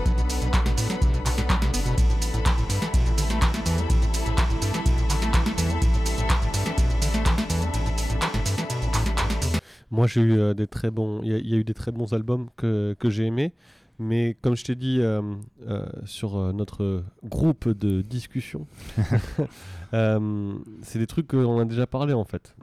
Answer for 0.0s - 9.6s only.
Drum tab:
RD |----------------|x---x---x---x---|x---x---x---x---|x---x---x---x---|
HH |xxoxxxoxxxoxxxox|xxoxxxoxxxoxxxox|xxoxxxoxxxoxxxox|xxoxxxoxxxoxxxox|
SH |xxxxxxxxxxxxxxxx|xxxxxxxxxxxxxxxx|xxxxxxxxxxxxxxxx|xxxxxxxxxxxxxxxx|
CP |----x-----x-x---|----x-------x---|----x-----x-x---|----x-------x---|
SD |-----o-o---o-o--|-------o---o-o--|-------o---o-o--|-------o---o-o--|
BD |o---o---o---o---|o---o---o---o---|o---o---o---o---|o---o---o---o---|

RD |x---x---x---x---|
HH |xxoxxxoxxxoxxxo-|
SH |xxxxxxxxxxxxxxxx|
CP |----x-----x-x---|
SD |-----o-o---o-o-o|
BD |----------------|